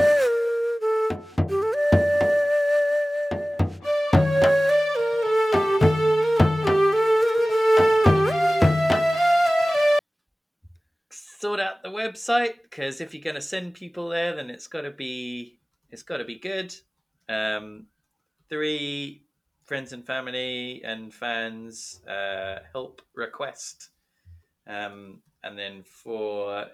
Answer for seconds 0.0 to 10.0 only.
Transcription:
Already playing: ney D5
0.26 ney A#4
0.81 ney A4
1.10 frame drum
1.38 frame drum
1.50 ney G4
1.62 ney A4
1.75 ney D5
1.92 frame drum
2.21 frame drum
3.31 frame drum
3.59 frame drum
3.86 ney D5, violin section D5, pan flute D5
4.13 ney C#5, pan flute C#5, violin section C#5, frame drum, darbuka dum
4.42 darbuka tek, frame drum
4.69 ney D5, pan flute D5, violin section D5, darbuka ka
4.96 ney A#4, violin section A#4, darbuka ka
5.13 darbuka ka
5.23 ney A4, pan flute A4, violin section A4, darbuka ka
5.53 ney G4, pan flute G4, darbuka tek, frame drum
5.68 darbuka ka
5.80 ney A4, violin section A4, pan flute A4, darbuka dum, frame drum
6.12 darbuka ka
6.23 ney A#4, violin section A#4, pan flute A#4
6.37 ney A4, violin section A4, pan flute A4, darbuka dum, frame drum
6.65 ney G4, pan flute G4, violin section G4, darbuka tek, frame drum
6.93 ney A4, pan flute A4, darbuka ka
6.97 violin section A4
7.22 ney A#4, violin section A#4, darbuka ka
7.29 ney A4
7.35 ney A#4, darbuka ka
7.40 violin section A#4
7.49 ney A4, pan flute A4, darbuka ka
7.54 violin section A4
7.77 darbuka tek, frame drum
7.93 darbuka ka
8.04 ney G4, pan flute G4, violin section G4, frame drum, darbuka dum
8.15 pan flute G4
8.23 pan flute G4
8.32 pan flute G4, ney F5, violin section F5
8.36 darbuka ka
8.40 pan flute G4
8.48 pan flute G4
8.53 pan flute G4
8.61 ney E5, violin section E5, pan flute E5, frame drum, darbuka dum
8.90 darbuka tek, frame drum
9.17 violin section F5, ney F5, pan flute F5, darbuka ka
9.47 ney E5, violin section E5, darbuka ka
9.61 darbuka ka
9.74 violin section D5, ney D5, pan flute D5, darbuka ka

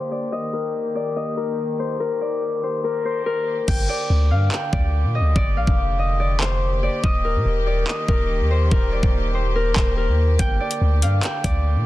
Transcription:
Already playing: string section D3 A#3 G4, harp C5 D5 F5
0.11 harp D5
0.32 string section D#3, harp D#5
0.53 harp A#4
0.95 harp D5
1.16 harp D#5
1.37 harp A#4
1.79 harp C5
2.00 harp A#4
2.21 harp D5
2.63 harp C5
2.84 harp A#4
3.05 harp C5
3.26 harp A#4
3.68 808-style bass G1, string section D3 A#3 G4, harp G5, kick, crash
3.89 harp D5
4.10 808-style bass D2
4.31 808-style bass G2, harp F5
4.52 harp G5, clap
4.73 808-style bass D2, harp D5, kick
5.04 808-style bass A#2
5.15 harp D#5
5.20 808-style bass D2
5.36 808-style bass G1, harp D5, kick
5.57 808-style bass A#1, harp F5
5.67 808-style bass F1, kick
5.99 harp D#5
6.20 harp D5
6.41 harp C5, clap
6.83 harp D5
7.04 808-style bass D#1, string section D#3, harp D#5, kick
7.25 harp A#4
7.35 808-style bass A#2
7.46 808-style bass D#1
7.67 harp D5
7.87 harp D#5, clap
8.08 808-style bass D#1, harp A#4, kick
8.40 808-style bass D#2
8.51 harp C5
8.71 808-style bass D#1, harp A#4, kick
8.92 harp D5
9.03 808-style bass D#1, kick
9.34 harp C5
9.55 harp A#4
9.76 808-style bass D#1, harp C5, kick, clap
9.97 harp A#4
10.08 808-style bass D#2
10.39 808-style bass G1, string section D3, harp G5, kick, closed hi-hat
10.60 harp D5
10.71 closed hi-hat
10.81 808-style bass D2
11.02 808-style bass G2, harp F5, closed hi-hat
11.23 harp G5, clap, closed hi-hat
11.44 808-style bass D2, harp D5, kick, closed hi-hat
11.76 808-style bass A#2

